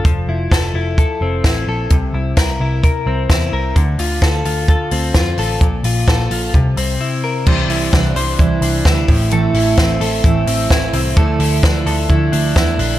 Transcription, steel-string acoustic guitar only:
X:1
M:4/4
L:1/8
Q:1/4=130
K:Cmix
V:1 name="Steel-string acoustic guitar"
z8 | z8 | z8 | z8 |
[C,E,G,DE]2 [E,G,DE] [G,DE] [C,E,G,DE]2 [E,G,DE] [A,CE] | [A,,E,A,CE]2 [E,A,E] [A,CE] [A,,E,A,CE]2 [E,A,CE] [A,CE] | [D,F,A,E]2 [D,F,A,E] [F,A,E] [D,F,A,E]2 [D,F,A,E]2 |]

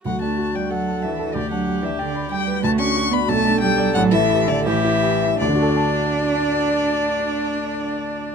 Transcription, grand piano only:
X:1
M:2/4
L:1/16
Q:1/4=88
K:D
V:1 name="Grand piano"
D,, D F d f a f A | D,, D G d g b g B | D,, D F d B,,, D G d | A,,, E G e A,,, E G e |
[D,,D,FAda]8- | [D,,D,FAda]8 |]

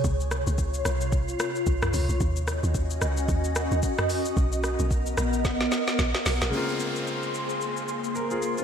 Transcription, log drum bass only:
X:1
M:4/4
L:1/16
Q:"Swing 16ths" 1/4=111
K:Bbm
V:1 name="Log drum bass" clef=bass
D,,3 D,,3 C,,4 z2 C,,2 D,, C,, | E,,3 E,,3 D,,2 E,,3 E,, z4 | =B,,,3 B,,,3 ^A,,,4 z2 A,,, z B,,, A,,, | z16 |]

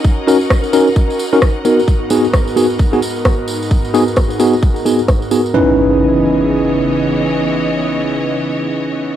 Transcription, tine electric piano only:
X:1
M:4/4
L:1/16
Q:"Swing 16ths" 1/4=131
K:C#dor
V:1 name="Tine electric piano"
z2 [CDFA] z3 [CDFA] z4 [CDFA] z2 [B,DFA] z | z2 [B,DFG] z3 [B,DFG] z2 [B,DFG] z6 | z2 [B,DFG] z3 [B,DFG] z3 [B,DFG] z3 [B,DFG] z | [CDEB]16- |
[CDEB]16 |]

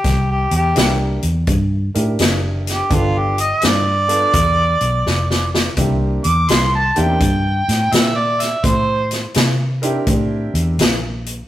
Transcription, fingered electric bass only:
X:1
M:4/4
L:1/8
Q:"Swing" 1/4=84
K:Cmix
V:1 name="Fingered electric bass" clef=bass
C,, E,, C,, E,, G,, A,, ^F,,,2 | G,,,2 G,,2 E,, =B,,, F,,,2 | C,, E,, C,, E,, G,, A,, B,,2 | A,,2 C,2 A,, E,, B,,,2 |]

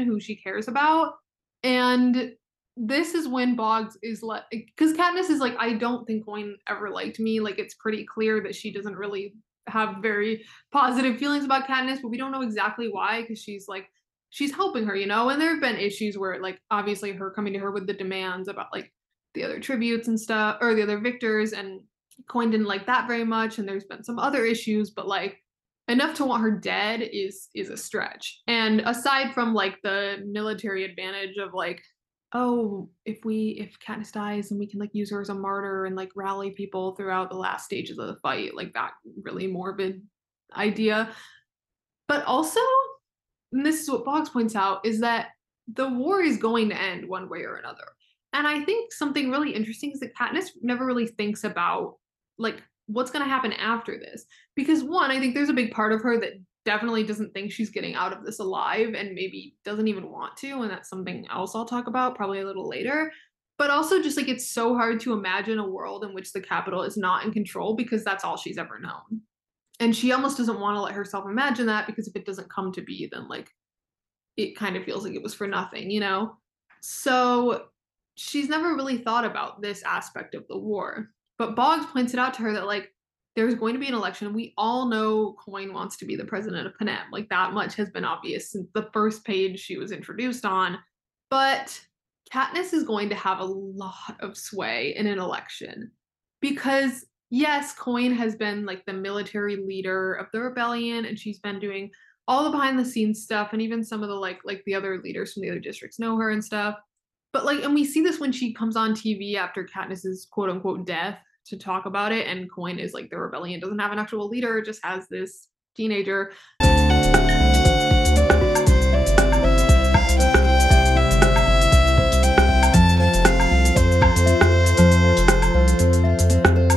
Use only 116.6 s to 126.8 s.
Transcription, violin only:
X:1
M:4/4
L:1/8
Q:"Swing 16ths" 1/4=118
K:C
V:1 name="Violin"
a ^f4- f d2 | c d2 e2 f g g- | g e4- e g2 | a a f2 c4- |
c6 z2 |]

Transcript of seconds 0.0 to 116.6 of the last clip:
who she cares about. And this is when Boggs is like, because Katniss is like, I don't think Coin ever liked me. Like, it's pretty clear that she doesn't really have very positive feelings about Katniss, but we don't know exactly why because she's like she's helping her, you know. And there have been issues where like obviously her coming to her with the demands about like the other tributes and stuff or the other victors and Coin didn't like that very much and there's been some other issues, but like enough to want her dead is is a stretch. And aside from like the military advantage of like oh, if we if Katniss dies and we can like use her as a martyr and like rally people throughout the last stages of the fight, like that really morbid idea. But also, and this is what Boggs points out, is that the war is going to end one way or another. And I think something really interesting is that Katniss never really thinks about like what's going to happen after this. Because one, I think there's a big part of her that definitely doesn't think she's getting out of this alive and maybe doesn't even want to. And that's something else I'll talk about probably a little later. But also, just like it's so hard to imagine a world in which the Capitol is not in control because that's all she's ever known. and she almost doesn't want to let herself imagine that because if it doesn't come to be, then like it kind of feels like it was for nothing, you know? So she's never really thought about this aspect of the war. But Boggs points it out to her that like there's going to be an election. We all know Coin wants to be the president of Panem. Like that much has been obvious since the first page she was introduced on. But Katniss is going to have a lot of sway in an election because yes, Coin has been like the military leader of the rebellion and she's been doing all the behind the scenes stuff and even some of the like like the other leaders from the other districts know her and stuff. But like and we see this when she comes on TV after Katniss's quote unquote death to talk about it and Coin is like the rebellion doesn't have an actual leader, just has this teenager